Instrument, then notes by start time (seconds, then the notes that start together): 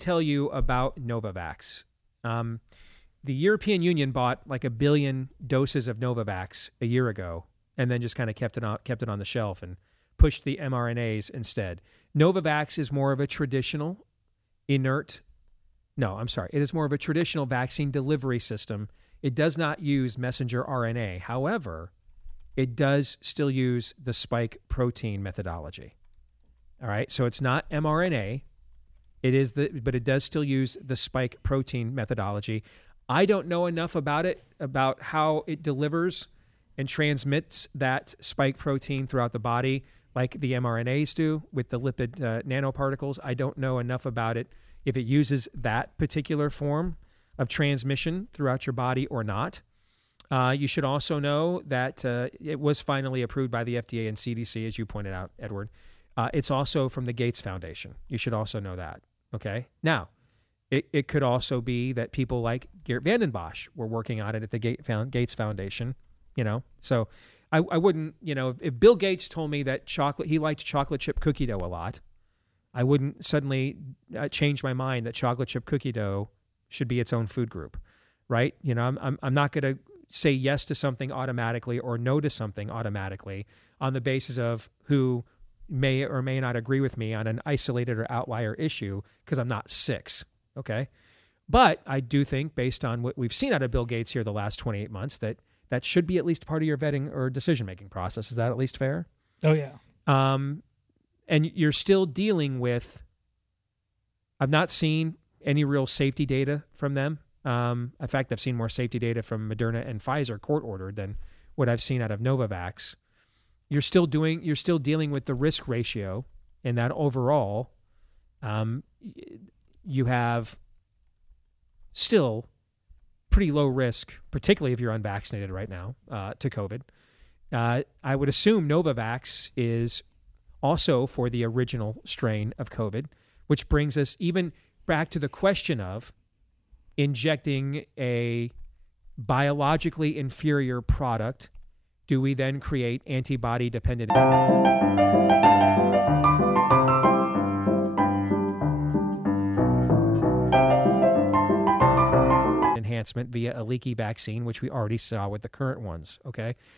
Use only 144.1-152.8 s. grand piano
144.15 C3 E5 G5
144.32 F5 A5
144.48 G3 C4 E4
144.65 E5 G5
144.81 G2
144.97 D5 F5
145.13 G3 C4 E4
145.30 E5 G5
145.43 G2 F5 A5
145.61 E5 G5
145.76 G3 B3 F4
145.92 D5 F5
146.07 D2
146.24 B5 D6
146.39 G3 B3 F4
146.56 A5 C6
146.70 C3 B5 D6
146.88 C6 E6
147.03 G3 C4 E4 G5 C6
147.35 G2
147.66 G3 C4 E4
147.98 G2 G5 B5
148.30 G3 D4 G4
148.61 D2
148.94 G3 D4 G4
149.25 G2
149.57 B1 B2
149.90 A1 A2
150.22 B1 B2
150.52 C3 E5 G5
150.70 D5 F5
150.85 G3 E4 G4
151.02 C5 E5
151.15 G2
151.34 A5 C6
151.49 G3 E4 G4
151.67 G5 B5
151.80 C2 C3 A5 C6
151.97 B5 D6
152.12 C2 C3
152.30 A5 C6
152.45 A3 D#4 F#4
152.62 G#5 B5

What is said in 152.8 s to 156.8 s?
enhancement via a leaky vaccine, which we already saw with the current ones? Okay.